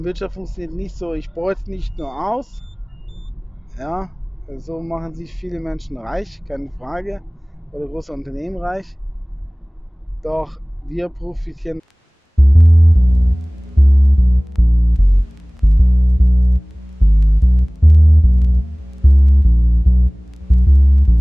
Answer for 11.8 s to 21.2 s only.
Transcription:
12.38 12.53 C#2 loud
12.55 12.92 E2 loud
12.95 13.32 B1 medium
13.77 14.13 C#2 loud
14.17 14.39 B1 medium
14.58 14.94 A#1 medium
14.98 15.20 F#1 medium
15.62 15.77 G#1 loud
15.79 16.16 B1 medium
16.19 16.56 B1 medium
17.01 17.38 G#1 loud
17.42 17.63 B1 medium
17.82 18.19 D#2 medium
18.23 18.60 B1 medium
19.04 19.40 C#2 loud
19.44 19.81 A#1 medium
19.85 20.07 B1 loud
20.50 20.64 B1 medium
20.66 21.03 C#2 medium
21.07 21.21 A#1 medium

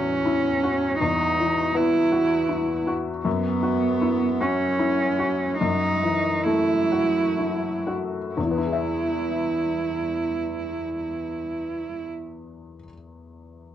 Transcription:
0.00 0.97 E2 soft
0.00 0.99 C#4 medium
0.00 0.26 E4 soft
0.00 0.63 F#4 soft
0.26 0.86 E4 soft
0.63 1.24 F#4 soft
0.99 3.22 E2 soft
0.99 1.77 D#4 medium
1.39 1.98 E3 soft
1.75 2.35 B3 soft
1.75 2.88 E4 medium
2.12 2.72 F#4 soft
2.49 3.10 E4 soft
2.87 3.25 F#4 soft
3.25 5.56 F#2 soft
3.25 4.42 B3 medium
3.63 4.25 F#4 soft
4.02 4.64 E4 soft
4.41 5.58 C#4 medium
4.41 5.04 F#4 soft
4.79 5.44 E4 soft
5.19 5.85 F#4 soft
5.59 8.33 F#2 soft
5.59 6.45 D#4 medium
6.03 6.73 E3 soft
6.44 7.19 A3 soft
6.44 7.86 E4 medium
6.92 7.67 F#4 soft
7.39 8.18 E4 soft
7.87 8.37 F#4 soft
8.35 12.75 E2 soft
8.35 12.04 E4 soft
8.45 12.79 E3 soft
8.51 12.82 B3 soft
8.58 12.85 E4 soft
8.65 12.89 G#4 soft
8.72 12.93 E5 soft

